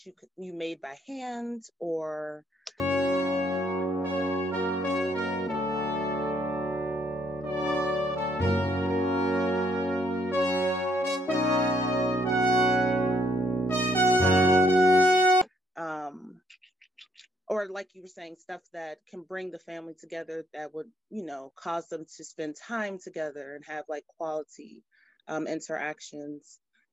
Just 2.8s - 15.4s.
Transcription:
2.80 5.50 F#2 medium
2.80 4.48 F#3 medium
2.80 4.48 A#3 medium
2.80 4.00 C#4 loud
2.80 3.87 C#5 loud
4.04 4.49 C#4 medium
4.04 4.49 C#5 medium
4.52 5.45 F#3 medium
4.52 4.97 A#3 medium
4.52 4.82 A#3 medium
4.52 4.82 A#4 medium
4.84 5.14 C#4 medium
4.84 5.14 C#5 loud
5.00 5.49 B2 medium
5.15 5.46 A#3 medium
5.15 5.46 A#4 medium
5.48 8.42 D2 medium
5.48 7.40 F#3 medium
5.48 6.91 A3 medium
5.48 7.42 D4 medium
5.48 6.91 A4 loud
7.43 8.36 F#3 medium
7.43 8.12 D4 medium
7.43 8.36 D4 medium
7.43 8.12 D5 loud
8.16 8.38 A3 medium
8.16 8.38 A4 medium
8.40 9.80 F#2 loud
8.40 11.01 F#2 medium
8.40 10.15 F#3 medium
8.40 8.85 A#3 medium
8.40 10.15 C#4 medium
8.40 8.84 A#4 loud
8.88 10.28 A#3 loud
8.88 10.28 A#4 loud
10.32 11.24 F#3 medium
10.32 11.03 C#4 loud
10.32 11.24 C#4 medium
10.32 11.00 C#5 loud
11.04 11.15 C#4 medium
11.04 11.15 C#5 loud
11.28 14.16 B1 medium
11.28 12.20 F#3 loud
11.28 12.21 C#4 loud
11.28 12.20 D#4 loud
11.28 12.21 D#5 loud
12.24 14.15 F#3 loud
12.24 14.15 C#4 loud
12.24 13.18 F#4 loud
12.24 13.18 F#5 loud
13.70 13.93 D#4 loud
13.70 13.93 D#5 loud
13.95 14.64 F#4 loud
13.95 14.63 F#5 loud
14.19 15.42 F#2 loud
14.19 15.00 F#2 loud
14.19 14.56 F#3 loud
14.19 14.56 A#3 loud
14.67 15.42 F#4 loud
14.67 15.42 F#5 loud

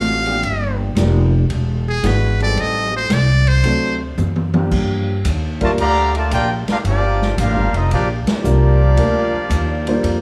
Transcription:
0.00 0.42 A1 loud
0.00 0.40 A3 medium
0.00 0.40 C4 medium
0.00 0.40 D4 medium
0.00 0.40 F4 medium
0.00 0.41 F#4 medium
0.00 0.78 F5 loud
0.25 0.93 F3 medium
0.25 0.93 A#3 medium
0.25 0.94 D4 medium
0.25 0.93 G4 loud
0.25 ride medium
0.43 0.95 G1 medium
0.43 ride medium
0.95 1.48 F1 medium
0.95 1.29 F3 medium
0.95 1.30 G3 medium
0.95 1.30 A#3 medium
0.95 1.30 D4 medium
0.95 1.30 G4 medium
0.95 snare medium
0.95 hi-hat pedal medium
0.95 ride medium
1.50 2.02 E1 medium
1.50 ride medium
1.89 2.08 G#4 loud
2.03 2.56 G#1 medium
2.03 2.57 E3 medium
2.03 2.58 G#3 medium
2.03 2.58 B3 medium
2.03 2.58 D4 medium
2.03 2.58 F#4 medium
2.03 2.42 B4 medium
2.03 snare medium
2.03 hi-hat pedal medium
2.03 ride medium
2.40 3.07 G3 loud
2.40 3.08 C4 medium
2.40 3.08 D#4 medium
2.40 3.08 A4 loud
2.40 2.62 D5 loud
2.40 ride soft
2.57 3.09 A1 medium
2.57 2.96 D#5 loud
2.57 ride medium
2.96 3.15 C5 loud
3.10 3.62 C2 loud
3.10 3.49 D5 loud
3.10 snare medium
3.10 hi-hat pedal medium
3.10 ride medium
3.47 4.01 C5 loud
3.47 ride medium
3.64 4.16 D2 medium
3.64 3.97 F#3 medium
3.64 3.97 A3 medium
3.64 3.98 C4 medium
3.64 3.98 D4 medium
3.64 3.98 A4 medium
3.64 ride medium
4.17 4.70 F#2 loud
4.17 hi-hat pedal medium
4.17 high tom medium
4.36 high tom medium
4.53 5.21 F3 loud
4.53 5.21 A#3 loud
4.53 5.21 D4 loud
4.53 5.21 G4 loud
4.53 high tom medium
4.71 5.23 G2 medium
4.71 kick medium
4.71 crash medium
5.24 5.76 D#2 loud
5.24 hi-hat pedal medium
5.24 ride medium
5.61 5.76 G3 medium
5.61 5.70 A3 medium
5.61 5.76 A#3 medium
5.61 5.76 D4 medium
5.61 5.77 F4 medium
5.61 5.71 F4 medium
5.61 5.77 A#4 medium
5.61 5.71 A#4 medium
5.61 5.71 D5 medium
5.61 5.71 A5 loud
5.61 kick medium
5.61 ride medium
5.78 6.30 D2 medium
5.78 6.13 D3 loud
5.78 6.13 F3 medium
5.78 6.12 A#3 medium
5.78 6.13 G4 loud
5.78 6.13 D5 loud
5.78 6.14 F5 loud
5.78 6.13 A#5 loud
5.78 ride medium
6.15 6.32 A3 medium
6.15 6.33 F4 medium
6.15 6.33 A#4 medium
6.15 6.33 D5 medium
6.15 6.33 A5 loud
6.15 ride medium
6.31 6.65 A#1 loud
6.31 6.50 A#3 medium
6.31 6.49 D4 medium
6.31 6.50 F4 medium
6.31 6.49 G4 medium
6.31 6.50 A#4 medium
6.31 6.50 D5 medium
6.31 6.50 G5 loud
6.31 hi-hat pedal medium
6.31 ride medium
6.68 6.77 A#3 medium
6.68 6.77 D4 medium
6.68 6.78 D4 medium
6.68 6.77 F4 medium
6.68 6.78 G4 medium
6.68 6.78 A#4 medium
6.68 6.78 F5 loud
6.68 muted upright bass stroke soft
6.68 snare medium
6.68 ride medium
6.84 7.36 G1 medium
6.84 7.35 F3 medium
6.84 7.35 A#3 medium
6.84 7.35 D4 medium
6.84 7.35 F4 medium
6.84 7.35 G4 medium
6.84 7.35 D5 loud
6.84 ride medium
7.22 snare soft
7.38 7.56 A1 loud
7.38 7.75 A#3 medium
7.38 7.75 D4 medium
7.38 7.75 F4 medium
7.38 7.75 G4 medium
7.38 7.75 A#4 medium
7.38 7.75 F5 loud
7.38 hi-hat pedal medium
7.38 ride medium
7.56 7.72 G1 medium
7.73 7.90 F1 medium
7.73 7.92 C4 medium
7.73 7.92 D#4 medium
7.73 7.92 F4 medium
7.73 7.92 A4 medium
7.73 7.92 D#5 medium
7.73 ride medium
7.91 8.25 A#1 medium
7.91 8.09 F3 medium
7.91 8.09 A#3 medium
7.91 8.10 A#3 medium
7.91 8.09 D4 medium
7.91 8.09 F4 medium
7.91 8.09 G4 medium
7.91 8.09 D5 loud
7.91 ride medium
8.27 10.22 F3 medium
8.27 10.22 A#3 medium
8.27 10.22 D4 medium
8.27 10.22 F4 medium
8.27 10.22 G4 medium
8.27 10.22 D5 loud
8.27 muted upright bass stroke soft
8.27 snare medium
8.27 ride medium
8.44 8.96 C2 loud
8.44 8.77 G3 medium
8.44 8.77 A#3 medium
8.44 8.77 D4 medium
8.44 8.77 F4 medium
8.44 8.78 A#4 medium
8.44 hi-hat pedal medium
8.97 9.31 D2 loud
8.97 9.30 G3 medium
8.97 9.30 A#3 medium
8.97 9.30 D4 medium
8.97 9.31 F4 medium
8.97 9.31 A#4 medium
8.97 ride medium
9.33 muted upright bass stroke soft
9.50 10.02 D#2 loud
9.50 hi-hat pedal medium
9.50 ride medium
9.87 10.22 G3 medium
9.87 10.22 A#3 medium
9.87 10.22 D4 medium
9.87 10.22 F4 medium
9.87 10.22 C5 medium
9.87 ride medium
10.03 10.22 F2 loud
10.03 ride medium

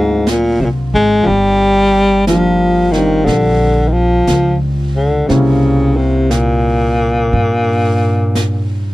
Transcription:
0.00 0.56 D2 medium
0.00 0.31 G#2 medium
0.00 1.27 D3 medium
0.00 1.28 F#3 soft
0.00 1.28 A#3 soft
0.00 1.28 C4 soft
0.00 1.28 F4 medium
0.27 0.62 A#2 medium
0.27 brush sweep soft
0.27 snare soft
0.27 hi-hat pedal soft
0.60 0.91 C2 medium
0.60 0.66 C3 medium
0.65 0.67 A#2 medium
0.94 1.25 G#1 medium
0.94 1.25 G#3 medium
1.23 3.23 G1 medium
1.23 1.28 F3 medium
1.23 2.27 G3 medium
1.23 brush sweep soft
2.27 2.93 F3 medium
2.27 5.30 F3 soft
2.27 2.94 G3 soft
2.27 5.28 A#3 soft
2.27 2.97 D4 soft
2.27 5.30 F4 medium
2.27 brush sweep soft
2.27 snare soft
2.27 hi-hat pedal soft
2.91 3.27 D#3 medium
2.91 5.28 G3 soft
2.91 snare soft
2.97 5.28 C4 soft
2.97 5.32 D4 soft
3.25 4.23 A#1 medium
3.25 3.90 D3 medium
3.25 brush sweep soft
3.25 snare soft
3.88 3.94 D#3 medium
3.92 4.59 F3 medium
4.27 5.25 C#2 medium
4.27 brush sweep soft
4.27 snare soft
4.27 hi-hat pedal soft
4.96 5.29 D3 medium
5.28 7.29 C2 medium
5.28 5.31 C3 medium
5.28 5.98 C#3 medium
5.28 8.93 G3 soft
5.28 8.93 A#3 soft
5.28 8.93 C4 soft
5.28 8.93 C#4 soft
5.28 8.93 E4 medium
5.28 brush sweep soft
5.28 snare soft
5.96 6.32 C3 medium
6.31 8.93 A#2 medium
6.31 brush sweep soft
6.31 snare soft
6.31 hi-hat pedal soft
7.32 8.93 G2 medium
7.32 brush sweep soft
8.35 brush sweep soft
8.35 snare soft
8.35 hi-hat pedal soft

